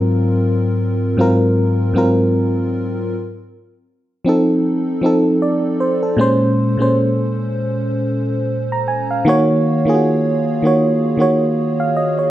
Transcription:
0.00 0.88 G#2 medium
0.00 0.89 F#3 medium
0.00 0.89 C4 medium
0.00 0.90 F4 medium
0.00 0.90 A#4 loud
1.17 1.78 G#2 medium
1.17 1.78 F#3 medium
1.17 1.79 C4 medium
1.17 1.79 F4 medium
1.21 1.80 A#4 loud
1.93 3.09 G#2 medium
1.93 3.09 F#3 medium
1.93 3.10 C4 medium
1.93 3.11 F4 medium
1.98 3.11 A#4 loud
4.25 4.85 F3 medium
4.25 4.86 C4 medium
4.25 4.87 D#4 medium
4.29 4.88 A4 medium
5.01 5.89 F3 medium
5.01 5.90 C4 medium
5.01 5.91 D#4 medium
5.06 5.43 A4 medium
5.42 5.79 D5 medium
5.80 6.02 C5 medium
6.03 6.39 A4 medium
6.17 6.61 A#2 loud
6.17 6.62 G#3 loud
6.17 6.63 C#4 medium
6.21 6.63 C5 loud
6.77 7.76 A#2 medium
6.77 7.76 G#3 medium
6.77 7.77 C#4 medium
6.82 7.78 C5 medium
8.72 8.87 A#5 medium
8.88 9.09 G#5 medium
9.11 9.47 F5 medium
9.25 9.69 D#3 loud
9.25 9.70 A#3 loud
9.25 9.71 F#4 loud
9.29 9.71 C#5 loud
9.85 10.40 D#3 medium
9.85 10.41 A#3 medium
9.85 9.93 F4 medium
9.89 10.42 G#4 medium
9.94 10.45 F#4 medium
10.62 11.05 D#3 medium
10.62 11.06 A#3 medium
10.62 11.07 F#4 medium
10.67 11.07 C#5 medium
11.17 12.05 D#3 medium
11.17 12.06 A#3 medium
11.17 12.06 F#4 medium
11.21 11.59 C#5 medium
11.80 11.95 F5 medium
11.97 12.17 D#5 medium
12.19 12.30 C#5 medium

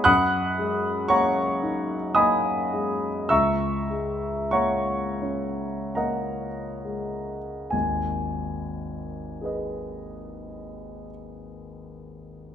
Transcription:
0.04 3.26 F#2 medium
0.04 1.05 F#5 medium
0.04 1.05 B5 medium
0.04 1.06 D#6 medium
0.04 1.09 F#6 medium
0.58 1.41 G#3 soft
1.08 1.94 A#3 soft
1.08 2.12 C#5 medium
1.08 2.12 F#5 medium
1.08 2.12 A#5 medium
1.08 2.15 C#6 medium
1.63 2.50 D#4 soft
2.15 3.07 A#3 soft
2.15 3.26 D#5 medium
2.15 3.26 G#5 medium
2.15 3.26 B5 medium
2.15 3.29 D#6 medium
2.72 3.30 G#3 soft
3.29 7.68 C#2 soft
3.29 4.49 E5 medium
3.29 4.49 A#5 medium
3.29 4.49 C#6 medium
3.29 4.52 E6 medium
3.90 4.93 G#3 soft
4.51 5.66 A#3 soft
4.51 5.93 C#5 medium
4.51 5.93 F#5 medium
4.51 5.93 A#5 medium
4.51 5.96 C#6 medium
5.22 6.47 C#4 soft
5.95 7.38 A#3 soft
5.95 7.68 A#4 soft
5.95 7.68 D#5 soft
5.95 7.68 F#5 soft
5.95 7.71 A#5 medium
6.84 7.72 G#3 soft
7.70 11.08 G#1 soft
7.70 11.08 D#2 soft
7.70 11.06 G#5 soft
9.41 12.54 G#4 soft
9.41 12.54 B4 soft
9.41 12.54 D#5 soft

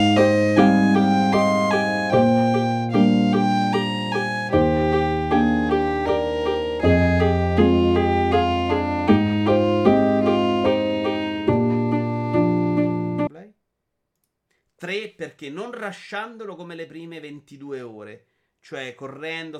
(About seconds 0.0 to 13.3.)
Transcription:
0.00 0.54 G#2 medium
0.00 0.18 F5 medium
0.16 0.25 G4 medium
0.16 0.53 C5 loud
0.16 0.58 D#5 medium
0.56 2.08 G3 medium
0.56 2.08 C4 medium
0.56 2.08 D#4 medium
0.56 0.65 G4 medium
0.56 1.30 F5 loud
0.56 0.96 G#5 medium
0.94 1.03 G4 medium
0.94 1.34 G5 medium
1.33 1.41 G4 medium
1.33 2.08 D#5 medium
1.33 1.72 C6 medium
1.70 1.80 G4 soft
1.70 2.11 G#5 medium
2.10 2.91 A#2 medium
2.10 2.21 G4 soft
2.10 2.89 C5 medium
2.10 2.84 G5 medium
2.54 2.62 G4 soft
2.91 4.50 G3 soft
2.91 4.49 A#3 soft
2.91 4.49 D4 soft
2.91 3.02 G4 soft
2.91 3.70 A#4 soft
2.91 3.34 F5 soft
3.32 3.42 G4 soft
3.32 3.74 G5 medium
3.72 3.81 G4 soft
3.72 4.13 A#5 medium
4.12 4.22 G4 soft
4.12 4.52 G#5 soft
4.53 5.28 D#2 medium
4.53 5.32 G4 medium
4.53 4.61 G4 soft
4.53 6.03 C5 medium
4.92 5.00 G4 soft
5.31 6.79 A#3 soft
5.31 6.79 D4 soft
5.31 5.39 G4 soft
5.31 5.71 G#4 medium
5.31 6.79 G5 soft
5.69 6.07 G4 medium
5.69 5.79 G4 soft
6.06 6.16 G4 soft
6.06 6.82 A#4 medium
6.06 6.78 D5 medium
6.46 6.54 G4 soft
6.82 7.55 F2 medium
6.82 7.22 G#4 medium
6.82 6.92 G#4 soft
6.82 8.29 D#5 medium
7.20 7.59 G4 medium
7.20 7.28 G#4 medium
7.57 9.04 G#3 soft
7.57 9.04 C4 soft
7.57 7.97 F4 medium
7.57 9.05 F4 medium
7.57 7.65 G#4 medium
7.95 8.33 G4 medium
7.95 8.03 G#4 medium
8.31 8.71 F4 medium
8.31 8.40 G#4 medium
8.31 9.04 F5 medium
8.69 9.09 D4 medium
8.69 8.78 G#4 soft
9.07 9.83 G#2 medium
9.07 9.47 D#4 medium
9.07 9.16 G4 medium
9.46 9.87 F4 medium
9.46 9.55 G4 medium
9.46 9.83 C5 medium
9.85 11.43 G#3 soft
9.85 11.43 C4 soft
9.85 9.93 G4 medium
9.85 10.23 G4 medium
9.85 11.43 G4 medium
9.85 10.61 D#5 medium
10.24 10.67 F4 medium
10.24 10.34 G4 soft
10.64 11.50 D#4 medium
10.64 10.73 G4 soft
10.64 11.43 C5 medium
11.05 11.13 G4 soft
11.47 12.31 A#2 soft
11.47 11.56 D4 soft
11.47 13.27 D4 soft
11.47 13.27 G4 medium
11.92 12.00 D4 soft
12.33 13.27 F3 soft
12.33 12.41 D4 soft
12.33 13.27 D4 soft
12.33 13.27 F4 soft
12.77 12.85 D4 soft
13.19 13.27 D4 soft

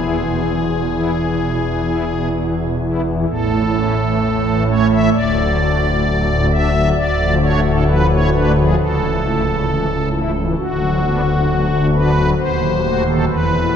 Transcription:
0.00 3.25 E1 medium
0.00 3.25 E2 medium
0.00 0.16 B3 soft
0.00 0.16 E4 medium
0.00 2.28 G#4 medium
0.19 0.40 B2 soft
0.43 0.64 E3 soft
0.67 0.88 B2 medium
0.91 1.11 B3 soft
0.91 1.11 E4 soft
1.14 1.35 E3 soft
1.38 1.58 B2 medium
1.60 1.82 E3 soft
1.84 2.04 B3 soft
1.84 2.04 E4 soft
2.07 2.29 B2 soft
2.32 2.54 E3 soft
2.56 2.78 B2 soft
2.81 3.02 B3 soft
2.81 3.02 E4 soft
3.03 3.24 E3 medium
3.27 5.09 A1 medium
3.27 5.09 A2 medium
3.27 4.63 A4 medium
3.51 3.72 A3 medium
3.74 3.95 A3 soft
3.74 3.95 C#4 medium
3.98 4.19 E3 medium
4.21 4.42 A3 medium
4.43 4.64 E3 medium
4.67 4.87 A3 soft
4.67 4.87 C#4 medium
4.67 4.87 C#5 medium
4.89 5.09 A3 medium
4.89 5.09 E5 medium
5.12 6.91 D1 medium
5.12 6.91 D2 medium
5.12 6.46 D5 loud
5.36 5.57 F#3 medium
5.59 5.79 A3 medium
5.59 5.79 D4 medium
5.82 6.02 A2 soft
6.04 6.25 F#3 medium
6.26 6.47 A2 medium
6.50 6.70 A3 medium
6.50 6.70 D4 medium
6.50 6.89 E5 medium
6.72 6.92 F#3 medium
6.95 8.74 D1 medium
6.95 8.74 D2 medium
6.95 7.34 D5 loud
7.18 7.38 F3 medium
7.40 7.60 A3 medium
7.40 7.60 D4 medium
7.40 7.60 C#5 loud
7.63 7.84 A2 medium
7.63 7.83 A4 medium
7.87 8.07 F3 medium
7.87 8.07 B4 loud
8.10 8.30 A2 medium
8.10 8.29 C#5 medium
8.32 8.52 A3 medium
8.32 8.52 D4 medium
8.32 8.52 B4 loud
8.56 8.75 F3 medium
8.56 8.75 G#4 medium
8.78 10.53 C#1 medium
8.78 10.53 C#2 medium
8.78 10.08 A4 loud
9.00 9.20 E3 medium
9.23 9.42 A3 medium
9.23 9.42 E4 medium
9.44 9.65 C#3 medium
9.66 9.87 E3 medium
9.89 10.09 C#3 medium
10.12 10.31 A3 medium
10.12 10.31 E4 medium
10.35 10.54 E3 medium
10.57 12.32 D1 medium
10.57 12.32 D2 medium
10.57 11.87 F#4 loud
10.80 10.99 F#3 medium
11.03 11.21 B3 medium
11.03 11.21 D4 medium
11.26 11.45 D3 medium
11.48 11.67 F#3 medium
11.70 11.90 D3 medium
11.92 12.11 B3 medium
11.92 12.11 D4 medium
11.92 12.30 B4 loud
12.15 12.34 F#3 medium
12.38 13.26 D#1 medium
12.38 13.26 D#2 medium
12.38 13.03 C5 loud
12.60 12.80 F#3 medium
12.82 13.02 A3 medium
12.82 13.02 F#4 medium
13.05 13.24 D#3 medium
13.05 13.25 A4 medium
13.28 13.75 E1 medium
13.28 13.75 E2 medium
13.28 13.75 B4 loud
13.52 13.73 E3 soft

